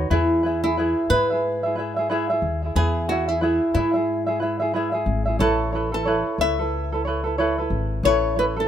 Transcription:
Already playing: D#4 F#4
0.10 E2 E4 G#4 B4 E5
0.43 E4 G#4 B4 E5
0.64 E4 G#4 E5
0.77 E4 G#4 B4 E5
1.10 G#2 E4 G#4 B4 E5
1.30 E4 G#4 E5
1.63 E4 G#4 E5
1.75 E4 G#4 B4 E5
1.96 E4 G#4 E5
2.09 E4 G#4 B4 E5
2.30 E4 G#4 E5
2.42 D#2
2.62 E4 G#4 E5
2.75 E2 E4 G#4 B4 E5
3.08 E4 F#4 G#4 B4 E5
3.28 E4 G#4 E5
3.41 E4 G#4 B4 E5
3.74 G#2 E4 G#4 B4 E5
3.94 E4 G#4 E5
4.27 E4 G#4 E5
4.40 E4 G#4 B4 E5
4.60 E4 G#4 E5
4.74 E4 G#4 B4 E5
4.92 E4 G#4 E5
5.06 G#1
5.26 E4 G#4 E5
5.39 A1 E4 A4 B4 C#5
5.72 E4 A4 B4 C#5
5.92 E4 A4 B4
6.05 E4 A4 B4 C#5
6.38 C#2 E4 B4 C#5 E5
6.42 A4
6.59 E4 A4 B4
6.92 E4 A4 B4
7.05 E4 A4 B4 C#5
7.24 E4 A4 B4
7.38 E4 A4 B4 C#5
7.58 E4 A4 B4
7.70 G#1
8.03 A1 E4 A4 B4 C#5
8.36 E4 A4 B4 C#5
8.56 E4 A4 B4

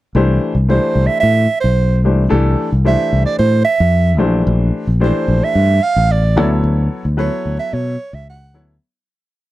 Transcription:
0.15 C2 E3 A3 D4 G4 C5
0.55 C2
0.68 E3 A3 D4 G4 C5
0.95 C2
1.07 E5
1.20 A2 E5
1.60 B1 C5
2.04 C2 E3 A3 D4 G4 C5
2.29 C2 E3 A3 D4 G4 A4
2.72 C2
2.85 E3 A3 D4 G4 C5 E5
3.13 C2
3.26 D5
3.39 A2 C5
3.65 E5
3.80 F2
4.18 A#1 E3 A3 D4 G4 C5
4.47 A#1
4.87 A#1
5.00 E3 A3 D4 G4 C5
5.05 C5
5.28 A#1
5.44 E5
5.55 G2
5.83 F5
5.96 A1
6.12 D5
6.36 D2 F#3 B3 E4 A4 C#5
6.64 D2
7.05 D2
7.17 F#3 B3 E4 A4 B4 C#5
7.45 D2
7.59 E5
7.73 B2 C#5
8.13 C#2 E5
8.30 F#5
8.54 D2 F#3 B3 E4 A4 C#5

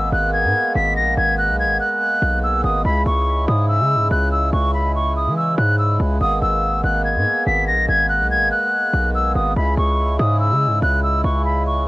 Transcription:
Already playing: G#1 G#3 A#3 B3
0.12 G#1 F#6
0.33 G#6
0.44 G#2
0.75 G#1 B6
0.96 A#1 A#6
1.17 G#1 G#6
1.38 F#6
1.49 B1
1.60 G#6
1.65 G#1
1.80 F#6
2.22 B1
2.44 E6
2.64 G#1 D#6
2.85 C#2 C#3 E4 B5
3.06 C#2 C#6
3.48 G#2 D#6
3.68 E6
3.80 C#3
3.96 G#2
4.11 C#2 F#6
4.32 E6
4.53 C#2 C#6
4.74 B5
4.96 C#6
5.16 D#6
5.27 E3
5.37 E6
5.58 G#2 F#6
5.78 E6
6.00 C#2
6.21 G#1 A#3 B3 D#6
6.42 G#1 E6
6.84 G#1 F#6
7.04 G#6
7.16 G#2
7.47 G#1 B6
7.67 A#1 A#6
7.89 G#1 G#6
8.09 F#6
8.21 B1
8.31 G#6
8.36 G#1
8.51 F#6
8.94 B1
9.15 E6
9.35 G#1 D#6
9.56 C#2 C#3 G#3 E4 B5
9.77 C#2 C#6
10.19 G#2 D#6
10.40 E6
10.51 C#3
10.67 G#2
10.82 C#2 F#6
11.03 E6
11.24 C#2 C#6
11.45 B5
11.67 C#6

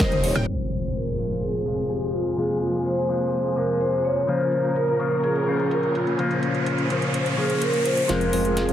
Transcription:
Already playing: D#3 C4 G4 C5
0.00 D#1 G3 C4 D#4 A#4 C5 D#5
0.12 closed hi-hat, mid tom
0.24 C#5, open hi-hat
0.35 D#1 G3 C4 D#4 A#4 G5, closed hi-hat, mid tom, high woodblock
0.46 F2 C3 F3 G#3 C4 F4 G#4 C5, closed hi-hat, impact
0.95 A#4, closed hi-hat
1.18 C3 F3 G#3 F4
1.43 G#4, closed hi-hat
1.65 C3 F3 G#3 F4
1.90 G4, closed hi-hat
2.02 closed hi-hat
2.14 F4, closed hi-hat
2.26 closed hi-hat
2.37 C3 F3 G#3 A#3 F4 G#4, closed hi-hat
2.50 closed hi-hat
2.62 F4, closed hi-hat
2.74 closed hi-hat
2.86 C5, closed hi-hat
2.98 closed hi-hat
3.09 C3 F3 G#3 F4, closed hi-hat
3.21 closed hi-hat
3.33 closed hi-hat
3.45 closed hi-hat
3.56 C3 F3 G#3 F4 A#4
3.69 closed hi-hat
3.81 C5, closed hi-hat
3.93 closed hi-hat
4.05 C#5, closed hi-hat
4.17 closed hi-hat
4.27 A#2 C#3 F3 A#3 C#4 F4 A#4 C5, closed hi-hat, riser
4.40 closed hi-hat
4.52 closed hi-hat
4.64 closed hi-hat
4.76 A#4, closed hi-hat
4.88 closed hi-hat
4.99 C#3 F3 A#3 F4, closed hi-hat
5.12 closed hi-hat
5.24 G#4, closed hi-hat
5.36 closed hi-hat
5.46 C#3 F3 A#3 F4
5.59 closed hi-hat
5.71 A#4, closed hi-hat
5.83 closed hi-hat
5.95 F4, closed hi-hat
6.07 closed hi-hat
6.18 C#3 F3 A#3 F4 C5, closed hi-hat
6.31 closed hi-hat
6.43 closed hi-hat
6.55 closed hi-hat
6.66 closed hi-hat
6.78 closed hi-hat
6.90 C#3 F3 A#3 F4, closed hi-hat
7.02 closed hi-hat
7.14 closed hi-hat
7.26 closed hi-hat
7.37 C#3 F3 A#3 F4 G#4
7.50 closed hi-hat
7.62 A#4, closed hi-hat
7.74 closed hi-hat
7.85 C5, closed hi-hat
7.97 closed hi-hat
8.08 F1 C3 F3 G#3 C4 F4 G#4 A#4 C5 F5, snare, closed hi-hat, riser
8.21 closed hi-hat
8.33 F1 G#3 C4 F4 C5 F5, open hi-hat
8.45 closed hi-hat
8.57 G#4, snare, closed hi-hat
8.69 F1 G#3 C4 F4 C5 F5, closed hi-hat

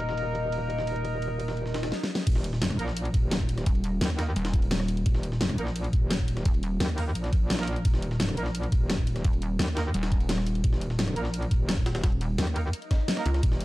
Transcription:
Already playing: D#1 A#3 D#4 A#4 D#5
0.00 ride
0.09 snare
0.17 ride
0.35 ride
0.52 ride
0.70 ride
0.79 snare
0.87 ride
0.96 ride
1.05 ride
1.22 ride
1.40 ride
1.48 snare
1.57 ride, swell
1.66 snare
1.74 snare, ride
1.83 snare, ride
1.92 snare
2.04 snare
2.15 snare
2.27 D#1, kick, closed hi-hat, ride, crash
2.36 snare
2.44 closed hi-hat, ride
2.53 snare
2.62 snare, closed hi-hat, ride
2.70 cross-stick, closed hi-hat, ride
2.79 A#1 A#3 D#4 A#4, closed hi-hat, ride
2.88 snare
2.97 closed hi-hat, ride
3.05 closed hi-hat
3.14 D#1, kick, closed hi-hat, ride
3.31 snare, closed hi-hat, ride
3.40 kick
3.49 closed hi-hat, ride
3.58 cross-stick, snare, closed hi-hat
3.66 D#1, kick, closed hi-hat, ride
3.75 ride
3.84 closed hi-hat, ride
4.01 D#2, snare, closed hi-hat, ride
4.10 cross-stick, closed hi-hat
4.19 A#3 D#4 A#4, snare, closed hi-hat, ride
4.36 D#1, closed hi-hat, ride
4.45 snare, closed hi-hat, ride
4.54 kick, closed hi-hat
4.62 ride
4.71 snare, closed hi-hat, ride
4.80 cross-stick, snare
4.88 closed hi-hat, ride
4.97 closed hi-hat
5.06 D#1, kick, closed hi-hat, ride
5.15 snare
5.23 closed hi-hat, ride
5.32 snare
5.41 snare, closed hi-hat, ride
5.49 cross-stick, closed hi-hat, ride
5.58 A#1 A#3 D#4 A#4, closed hi-hat, ride
5.67 snare
5.76 closed hi-hat, ride
5.84 closed hi-hat
5.93 D#1, kick, closed hi-hat
6.11 snare, closed hi-hat, ride
6.19 kick
6.28 closed hi-hat, ride
6.37 cross-stick, snare, closed hi-hat
6.45 D#1, kick, closed hi-hat, ride
6.54 ride
6.63 closed hi-hat, ride
6.80 D#2, snare, closed hi-hat, ride
6.89 cross-stick, closed hi-hat
6.98 A#3 D#4 A#4, closed hi-hat, open hi-hat
7.15 A#1, closed hi-hat, ride
7.24 snare, closed hi-hat
7.33 kick, closed hi-hat, ride
7.50 snare, closed hi-hat, ride
7.54 snare, ride
7.59 A#3 D#4 A#4, cross-stick, snare, ride
7.63 snare, ride
7.68 closed hi-hat, ride
7.76 closed hi-hat
7.85 D#1, kick, closed hi-hat, ride
7.94 snare
8.02 closed hi-hat, ride
8.11 snare
8.20 snare, closed hi-hat, ride
8.29 cross-stick, closed hi-hat, ride
8.37 A#1 A#3 D#4 A#4, closed hi-hat, ride
8.46 snare
8.55 closed hi-hat, ride
8.63 closed hi-hat
8.72 D#1, kick, closed hi-hat, ride
8.90 snare, closed hi-hat, ride
8.98 kick
9.07 closed hi-hat, ride
9.16 cross-stick, snare, closed hi-hat
9.24 D#1, kick, closed hi-hat, ride
9.33 ride
9.42 closed hi-hat, ride
9.59 D#2, snare, closed hi-hat, ride
9.68 cross-stick, closed hi-hat
9.77 A#3 D#4 A#4, snare, closed hi-hat, ride
9.94 D#1, closed hi-hat, ride
10.03 snare, closed hi-hat, ride
10.12 kick, closed hi-hat
10.20 ride
10.29 snare, closed hi-hat, ride
10.38 cross-stick, snare
10.47 closed hi-hat, ride
10.55 closed hi-hat
10.64 D#1, kick, closed hi-hat, ride
10.73 snare
10.81 closed hi-hat, ride
10.90 snare
10.99 snare, closed hi-hat, ride
11.08 cross-stick, closed hi-hat, ride
11.16 A#1 A#3 D#4 A#4, closed hi-hat, ride
11.25 snare
11.34 closed hi-hat, ride
11.42 closed hi-hat
11.51 D#1, kick, closed hi-hat, ride
11.69 snare, closed hi-hat, ride
11.77 kick
11.86 snare, closed hi-hat, ride
11.95 cross-stick, snare, closed hi-hat, ride
12.04 D#1, kick, snare, closed hi-hat, ride
12.12 ride
12.21 closed hi-hat, ride
12.38 D#2, snare, closed hi-hat, ride
12.47 cross-stick, closed hi-hat
12.56 A#3 D#4 A#4, closed hi-hat, ride
12.73 closed hi-hat, ride, swell
12.82 closed hi-hat
12.91 kick, snare, closed hi-hat, ride
13.08 snare, closed hi-hat, ride
13.17 A#3 D#4 A#4, cross-stick, snare, ride
13.26 C#2, closed hi-hat, ride
13.34 cross-stick, snare, closed hi-hat
13.43 D#1 A#3 D#4 A#4, kick, closed hi-hat, ride
13.52 snare
13.61 closed hi-hat, ride

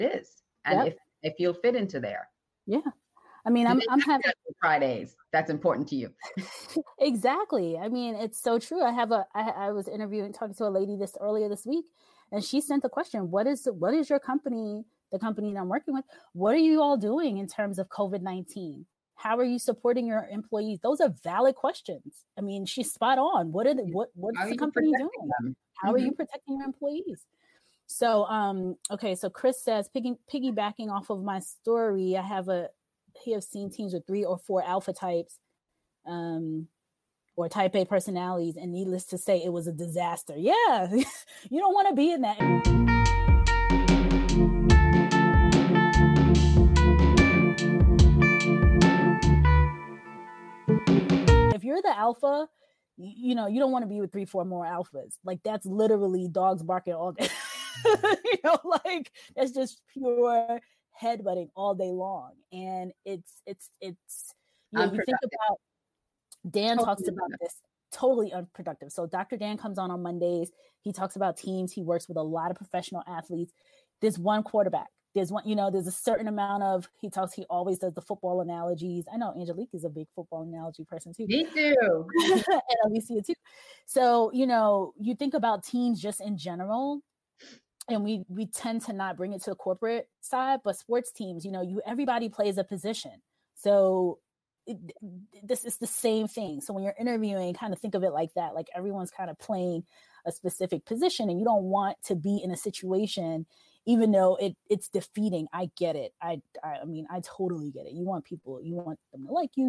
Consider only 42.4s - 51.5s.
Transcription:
Already playing: C#3 F3 A#3 F4 A#4
42.65 A#1 C#3 F3 A#3 F4, closed hi-hat
42.88 A#4
43.06 F1, closed hi-hat
43.28 kick
43.47 A#4, closed hi-hat
43.70 snare
43.88 snare, closed hi-hat
44.11 snare
44.29 D3 F3 A3 F4, closed hi-hat
44.70 D2 A4, kick, closed hi-hat
44.93 snare
45.11 A4, snare, closed hi-hat
45.34 kick
45.52 snare, closed hi-hat
45.75 A4
45.93 D2, closed hi-hat
46.16 snare
46.35 open hi-hat
46.57 kick
46.76 B4, closed hi-hat
46.99 snare
47.17 F2 D5, snare, closed hi-hat
47.57 D3 F3 A3 F4, closed hi-hat
47.80 kick
47.99 D2, kick, closed hi-hat
48.22 D5
48.40 closed hi-hat
48.62 kick
48.81 A4, snare, closed hi-hat
49.22 D2 D3 F3 A3 F4, closed hi-hat
49.45 B4
50.68 D3 F3 A3 A4
50.87 D3 F3 A3 G4, snare
51.10 snare
51.28 A#1 A#4, kick, closed hi-hat

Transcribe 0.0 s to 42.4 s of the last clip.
is and yep. if if you'll fit into there yeah I mean, I'm, I'm having Fridays. That's important to you. exactly. I mean, it's so true. I have a. I, I was interviewing, talking to a lady this earlier this week, and she sent the question what is what is your company the company that i'm working with what are you all doing in terms of covid-19 how are you supporting your employees those are valid questions i mean she's spot on what are the what what's the company doing them? how mm-hmm. are you mm-hmm. protecting your employees so um okay so chris says piggy, piggybacking off of my story i have a have seen teams with three or four alpha types um or type A personalities. And needless to say, it was a disaster. Yeah, you don't want to be in that.